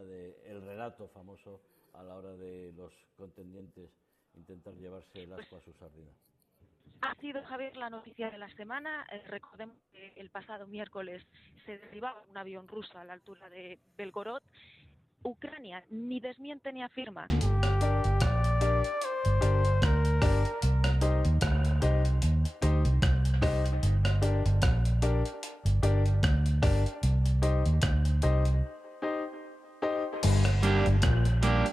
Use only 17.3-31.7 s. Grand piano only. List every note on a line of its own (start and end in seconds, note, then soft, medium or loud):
17.81 18.00 D4 medium
17.81 18.00 G4 medium
17.81 18.00 A#4 medium
17.81 18.00 D5 medium
18.61 18.80 D4 medium
18.61 18.80 G4 medium
18.61 18.80 A#4 medium
18.61 18.80 D5 medium
19.41 19.60 D4 medium
19.41 19.60 G4 medium
19.41 19.60 A#4 medium
19.41 19.60 D5 medium
20.21 20.40 D4 medium
20.21 20.40 G4 medium
20.21 20.41 A#4 medium
20.21 20.41 D5 loud
21.01 21.20 D#4 medium
21.01 21.20 G4 medium
21.01 21.21 C5 medium
21.01 21.21 D#5 medium
21.81 22.00 D#4 medium
21.81 22.00 G4 medium
21.81 22.01 C5 medium
21.81 22.01 D#5 medium
22.62 22.81 D#4 medium
22.62 22.81 G4 medium
22.62 22.81 C5 medium
22.62 22.81 D#5 medium
23.41 23.60 D#4 medium
23.41 23.61 G4 medium
23.41 23.61 C5 medium
23.41 23.61 D#5 loud
24.22 24.41 D4 medium
24.22 24.41 G4 medium
24.22 24.41 A#4 medium
24.22 24.41 D5 medium
25.02 25.21 D4 medium
25.02 25.21 G4 medium
25.02 25.21 A#4 medium
25.02 25.22 D5 medium
25.83 26.01 D4 medium
25.83 26.01 G4 medium
25.83 26.02 A#4 medium
25.83 26.02 D5 medium
26.62 26.81 D4 loud
26.62 26.81 G4 medium
26.62 26.82 A#4 medium
26.62 26.82 D5 loud
27.42 27.61 D#4 medium
27.42 27.61 G4 medium
27.42 27.61 C5 medium
27.42 27.61 D#5 medium
28.23 28.41 D#4 medium
28.23 28.41 G4 medium
28.23 28.42 C5 medium
28.23 28.42 D#5 medium
29.02 29.21 D#4 medium
29.02 29.21 G4 medium
29.02 29.21 C5 medium
29.02 29.22 D#5 medium
29.82 30.01 D#4 medium
29.82 30.01 G4 medium
29.82 30.01 C5 medium
29.82 30.02 D#5 loud